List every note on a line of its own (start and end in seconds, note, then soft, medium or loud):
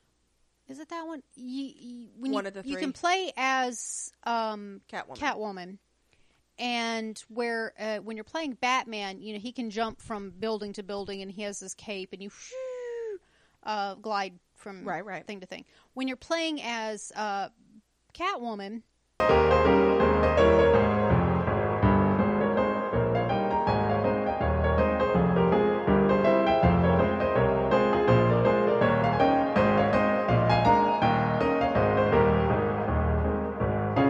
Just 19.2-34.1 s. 19.29 19.60 D#2 medium
19.29 19.49 G4 medium
19.29 19.47 A#4 loud
19.51 19.64 G#4 medium
19.51 19.63 C5 medium
19.65 19.85 G3 medium
19.65 19.85 C#4 medium
19.65 19.85 D#4 medium
19.65 19.99 G4 medium
19.65 19.96 A#4 medium
19.99 20.31 D#2 medium
19.99 20.20 G#3 soft
19.99 20.21 C4 soft
19.99 20.21 D#4 soft
19.99 20.21 G#4 medium
19.99 20.19 C5 medium
20.23 20.37 C5 medium
20.23 20.35 D#5 medium
20.37 20.69 D#2 medium
20.37 20.58 G3 soft
20.37 20.58 A#3 soft
20.37 20.58 E4 medium
20.37 20.58 A#4 medium
20.37 20.56 C#5 loud
20.59 20.73 A#4 medium
20.59 20.71 C#5 medium
20.73 21.05 G#2 medium
20.73 22.02 G#4 medium
20.73 21.86 C5 medium
21.10 21.37 F1 medium
21.10 21.38 F2 medium
21.47 21.74 G#1 medium
21.47 21.74 G#2 medium
21.82 22.11 G1 medium
21.82 22.10 G2 medium
22.19 22.51 G#1 soft
22.19 22.51 G#2 medium
22.19 22.40 G#4 soft
22.19 22.38 C5 medium
22.41 22.56 A#4 soft
22.41 22.54 C#5 medium
22.56 22.77 G#3 soft
22.56 22.77 C4 soft
22.56 22.78 D#4 soft
22.56 22.92 G#4 soft
22.56 22.88 C5 medium
22.92 23.25 A#1 soft
22.92 23.24 A#2 soft
22.92 23.14 A#4 soft
22.92 23.12 C#5 soft
23.15 23.30 C#5 soft
23.15 23.28 F5 medium
23.29 23.50 G3 soft
23.29 23.50 A#3 soft
23.29 23.51 D#4 soft
23.29 23.51 D#5 soft
23.29 23.48 G5 medium
23.51 23.66 G5 soft
23.51 23.64 A#5 medium
23.66 23.98 G#1 soft
23.66 23.99 G#2 medium
23.66 23.88 D#5 soft
23.66 23.86 G#5 medium
23.89 24.04 C#5 soft
23.89 24.02 F5 medium
24.04 24.24 G#3 soft
24.04 24.24 C4 soft
24.04 24.25 D#4 soft
24.04 24.25 C5 soft
24.04 24.23 D#5 medium
24.26 24.41 D#5 soft
24.26 24.39 G5 medium
24.40 24.72 D#1 medium
24.40 24.72 D#2 medium
24.40 24.62 C#5 medium
24.40 24.59 F5 medium
24.64 24.78 A#4 soft
24.64 24.76 C#5 medium
24.78 24.98 G#3 soft
24.78 24.98 C4 soft
24.78 24.98 D#4 soft
24.78 24.98 C5 medium
24.78 24.96 D#5 medium
25.00 25.14 G#4 medium
25.00 25.12 C5 medium
25.14 25.46 F1 soft
25.14 25.46 F2 soft
25.14 25.36 F4 soft
25.14 25.33 G#4 medium
25.36 25.50 G4 soft
25.36 25.49 A#4 medium
25.52 25.72 G#3 soft
25.52 25.72 C4 soft
25.52 25.86 F4 soft
25.52 25.83 G#4 medium
25.87 26.19 G1 soft
25.87 26.19 G2 medium
25.87 26.08 G4 soft
25.87 26.06 A#4 medium
26.09 26.24 G#4 soft
26.09 26.22 C5 medium
26.24 26.44 G3 soft
26.24 26.45 C4 soft
26.24 26.45 E4 soft
26.24 26.45 C5 medium
26.24 26.43 E5 medium
26.47 26.61 E5 medium
26.47 26.59 G5 medium
26.63 26.93 F1 medium
26.63 26.93 F2 medium
26.63 26.83 C5 soft
26.63 26.81 F5 medium
26.84 26.98 A#4 soft
26.84 26.96 C#5 medium
26.98 27.19 G#3 soft
26.98 27.19 C4 soft
26.98 27.19 F4 soft
26.98 27.19 G#4 medium
26.98 27.17 C5 medium
27.20 27.34 C5 medium
27.20 27.33 D#5 medium
27.35 27.66 C2 soft
27.35 27.66 C3 medium
27.35 27.70 A#4 medium
27.35 27.66 C#5 medium
27.71 27.92 G#3 soft
27.71 27.92 C4 soft
27.71 27.92 F4 medium
27.71 27.91 G#4 medium
27.71 27.90 C5 medium
27.93 28.08 F4 medium
27.93 28.06 G#4 medium
28.07 28.39 A#1 medium
28.07 28.39 A#2 medium
28.07 28.29 G#4 medium
28.07 28.26 C5 medium
28.30 28.45 A#4 soft
28.30 28.42 D5 medium
28.45 28.65 G#3 soft
28.45 28.65 A#3 soft
28.45 28.66 F4 medium
28.45 28.66 G#4 medium
28.45 28.63 C5 medium
28.67 28.81 A#4 medium
28.67 28.80 D5 medium
28.81 29.13 D#1 medium
28.81 29.12 D#2 medium
28.81 29.02 A#4 medium
28.81 29.00 C#5 medium
29.04 29.11 F5 medium
29.13 29.18 G#5 medium
29.20 29.39 A#3 soft
29.20 29.40 C#4 medium
29.20 29.40 D#4 medium
29.20 29.54 D#5 medium
29.20 29.50 G5 medium
29.56 29.87 G#1 medium
29.56 29.87 G#2 medium
29.56 29.76 C5 medium
29.56 29.74 D#5 medium
29.77 29.92 C#5 medium
29.77 29.90 F5 medium
29.92 30.13 G#3 soft
29.92 30.13 C4 soft
29.92 30.13 D#4 medium
29.92 30.27 C5 medium
29.92 30.24 D#5 medium
30.28 30.60 A#1 medium
30.28 30.60 A#2 medium
30.28 30.50 D5 medium
30.28 30.47 F5 medium
30.50 30.64 F5 medium
30.50 30.63 G#5 medium
30.65 30.85 G#3 soft
30.65 30.85 A#3 medium
30.65 30.86 D4 medium
30.65 31.00 F5 medium
30.65 30.96 A#5 loud
31.02 31.33 D#1 medium
31.02 31.33 D#2 medium
31.02 31.37 D#5 medium
31.02 31.33 G5 medium
31.40 31.60 A#3 soft
31.40 31.60 C#4 soft
31.40 31.61 D#4 soft
31.40 31.60 A#4 medium
31.40 31.59 D#5 medium
31.61 31.76 C#5 medium
31.61 31.74 F5 medium
31.75 32.07 G#1 medium
31.75 32.07 G#2 medium
31.75 31.96 G#3 soft
31.75 31.96 C4 soft
31.75 31.97 D#4 soft
31.75 31.96 C5 medium
31.75 31.94 D#5 medium
31.97 32.05 C5 medium
32.06 32.13 C5 medium
32.12 32.44 D#1 medium
32.12 32.44 D#2 medium
32.12 32.33 G3 soft
32.12 32.33 A#3 soft
32.12 32.34 D#4 soft
32.12 32.48 G4 medium
32.12 32.44 A#4 medium
32.50 32.79 G#1 soft
32.50 32.79 G#2 medium
32.50 33.22 D#4 soft
32.50 33.44 G#4 soft
32.88 33.17 D#1 medium
32.88 33.17 D#2 medium
33.24 33.44 G#3 soft
33.24 33.44 C4 soft
33.24 33.44 D#4 soft
33.60 33.90 G#1 medium
33.60 33.90 G#2 medium
33.96 34.09 C#3 medium
33.96 34.09 F4 medium
33.96 34.09 G#4 medium
33.96 34.09 C#5 medium
33.96 34.09 F5 medium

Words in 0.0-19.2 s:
is it that one? You, you, when One you, of the you can play as um, Catwoman. Catwoman. And where uh, when you're playing Batman, you know he can jump from building to building, and he has this cape, and you uh, glide from Right, right. thing to thing. When you're playing as uh, Catwoman,